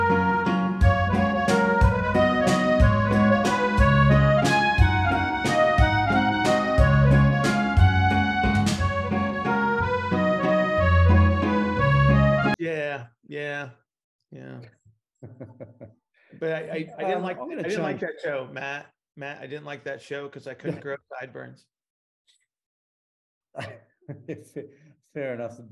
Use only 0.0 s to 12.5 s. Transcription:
Already playing: F#2 A#4
0.10 F#3 A#3 C#4 F4
0.46 F#3 A#3 C#4 F4
0.80 F#2 A#3 C#5, kick, closed hi-hat
1.06 G#3 B4
1.13 G#3 A#3 C#4 F#4 C#5, closed hi-hat
1.32 A#3 C#5
1.48 F#3 G#3 A#3 C#4 F#4 A#4, snare, closed hi-hat
1.81 F#2 F#3 B4, kick, closed hi-hat
1.90 G#3 B4
2.01 G#3 B4
2.13 F#3 B3 D#4 F#4 D#5, closed hi-hat
2.40 A#3 C#5
2.46 F#3 B3 D#4 F#4 D#5, snare, closed hi-hat
2.80 G#2 G#3 C#5, kick, closed hi-hat
3.05 G#3 B4
3.11 G#3 B3 D#4 F#4 C#5, closed hi-hat
3.30 A#3 C#5
3.44 G#3 B3 D#4 F#4 B4, snare, closed hi-hat
3.77 C#2 G#3 C#5, kick, closed hi-hat
4.09 G#3 C#4 F4 G#4 D#5, closed hi-hat
4.13 G#3
4.37 F5
4.42 G#3 C#4 F4 G#4, snare, closed hi-hat
4.47 F4 G#5
4.78 F#2 D#4 F#5, kick, closed hi-hat
5.04 C#4 F5
5.11 A#3 C#4 D#4 F#4 F#5, closed hi-hat
5.30 D#4 F#5
5.44 A#3 C#4 D#4 F#4 D#5, snare, closed hi-hat
5.78 G#2 D#4 F#5, kick, closed hi-hat
6.06 C#4 F5
6.10 G#3 C4 D#4 F#4, closed hi-hat
6.15 D#4 F#5
6.31 D#4 F#5
6.44 G#3 C4 D#4 F#4 D#5, snare, closed hi-hat
6.78 C#2 G#3 C#5, kick, closed hi-hat
7.04 G#3 B4
7.10 G#3 B3 C#4 F4 C#5, closed hi-hat
7.30 A#3 C#5
7.43 G#3 B3 C#4 F4 F5, snare, closed hi-hat
7.77 F#2 C#4 F#5, kick, closed hi-hat
8.10 G#3 A#3 C#4 F#4, closed hi-hat
8.43 G#3 A#3 C#4 F#4, kick
8.55 mid tom
8.66 snare
8.78 F#2 C#5
9.05 B4
9.11 G#3 A#3 C#4 F#4 C#5
9.32 C#5
9.45 G#3 A#3 C#4 F#4 A#4
9.79 F#2 B4
10.11 F#3 B3 D#4 F#4 D#5
10.39 C#5
10.43 F#3 B3 D#4 F#4 D#5
10.77 F2 C#5
11.06 G#3 B4
11.10 B3 D#4 F4 C#5
11.29 C#5
11.42 G#3 B3 D#4 F4
11.46 B4
11.77 C#2 C#5
12.09 G#3 C#4 F4 G#4
12.13 D#5
12.38 F5
12.44 G#3 C#4 F4 G#4 G#5

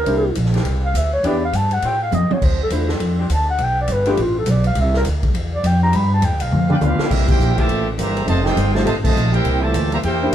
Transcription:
Already playing: A#4
0.06 C2 A#3 D4 E4 G4 C5, ride
0.35 A#1, hi-hat pedal, ride
0.45 snare
0.53 E3 A#3 C4 G4, snare, ride
0.65 C2, ride
0.85 F5
0.94 D2 E5, hi-hat pedal, ride
1.13 C#5
1.23 E2 E3 B3 D4 E4 G4 B4 D5, ride
1.45 F5
1.53 G2 A5, hi-hat pedal, ride
1.71 F#5, ride
1.82 A2 F3 A3 C#4 G4 G5, ride
2.03 F5
2.12 F2 D#5, hi-hat pedal, high tom
2.30 C#5, muted upright bass stroke, high tom
2.42 D2 C5, kick, crash
2.63 A4
2.70 E2 A3 D4 E4 F4 C5, hi-hat pedal, ride
2.88 F3 C4 D4 A4, snare
3.00 F2, ride
3.18 F3 C4 D4 G4
3.30 D2, hi-hat pedal, ride
3.34 A5
3.50 F#5
3.58 B1, ride
3.63 G5
3.81 D5
3.88 G1, hi-hat pedal, ride
3.92 B4
4.06 F3 A3 B3 D4 F4 G4 B4, ride
4.10 G4
4.17 A1, ride
4.22 F4
4.39 A4
4.46 B1, hi-hat pedal, ride
4.50 D5
4.64 F5, ride
4.75 C2, ride
4.81 E5
4.94 A#4, snare
5.05 D2, hi-hat pedal, ride
5.23 kick, ride
5.34 E2, ride
5.55 D5
5.64 F2 G5, hi-hat pedal, ride
5.81 F3 B3 D4 G4 A#5
5.93 G2 B5, ride
6.14 A5
6.22 E2 G5, hi-hat pedal, ride
6.31 D2
6.40 B1 F5, ride
6.51 F2, mid tom
6.68 B3 D4 F4 G4 B4 D5 G5, mid tom
6.81 D2 B3 D4 F4 G4 B4 F5, hi-hat pedal, mid tom
6.99 E3 A#3 C4 G4, snare
7.10 C2 G3 A#3 C4 E4 G4 A#4 E5, kick, crash
7.26 A#3 E4 G4 A#4 C5 G5, kick, crash
7.39 A#1, hi-hat pedal
7.56 A#2 E3 A3 A#3 C4 G4 C5 E5 A5, kick, ride
7.69 A1, ride
7.97 G1 E3 G3 A#3 G4 C5 E5 A#5, hi-hat pedal, ride
8.17 ride
8.26 F1 C3 D#3 A3 F4 C5 D#5 A5, ride
8.43 C4 D#4 F4 G4 C5 D#5 G5, snare
8.56 G1, hi-hat pedal, ride
8.72 C3 D#3 A3 D#4 F4 G4 C5 D#5 A5, snare
8.77 C5
8.84 A1 C3 D#3 A3 F4 C5 D#5 A5, ride
9.03 C3 D#3 A3 F4 C5 D#5 A5, kick, crash
9.15 A#1, hi-hat pedal
9.32 A#3 E4 G4 A#4 C5 G5, ride
9.44 C2, ride
9.62 A#2 E3 A3 G4 C5 E5 A5
9.74 D2, hi-hat pedal, ride
9.92 E3 G3 A#3 G4 C5 E5 A#5, ride
10.03 E2 A#3 E4 G4 A#4 C5 G5, ride
10.23 A#3 D4 E4 G4 C5

